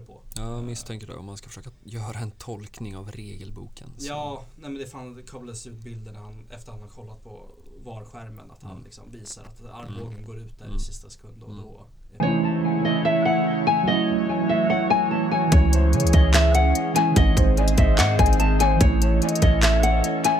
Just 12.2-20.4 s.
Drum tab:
HH |------------------------------------------------|------------------------------------------------|x-----x-----x-x-x-x-----x-----x-----x-----x-----|x-----x-----x--x--x-----x-----x-x-x-x-----x-----|
CP |------------------------------------------------|------------------------------------------------|------------------------x-----------------------|------------------------x-----------------------|
SD |------------------------------------------------|------------------------------------------------|------------------------------------------------|------------------------------r-----------------|
BD |------------------------------------------------|------------------------------------------------|o-----------------o-----------------------------|o-----o-----------o-----------o-----------------|

HH |x-----x-----x-x-x-x-----x-----x-----x-----x-----|
CP |------------------------x-----------------------|
SD |------------------------------------------------|
BD |o-----------------o-----------------------------|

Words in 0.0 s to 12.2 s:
det på. Jag misstänker det om man ska försöka göra en tolkning av regelboken. Så. Ja, nej men det, fan, kablades ut bilder när han, efter han har kollat på VAR-skärmen att han Mm. liksom visar att armbågen Mm. går ut där Mm. i sista sekund och Mm. då är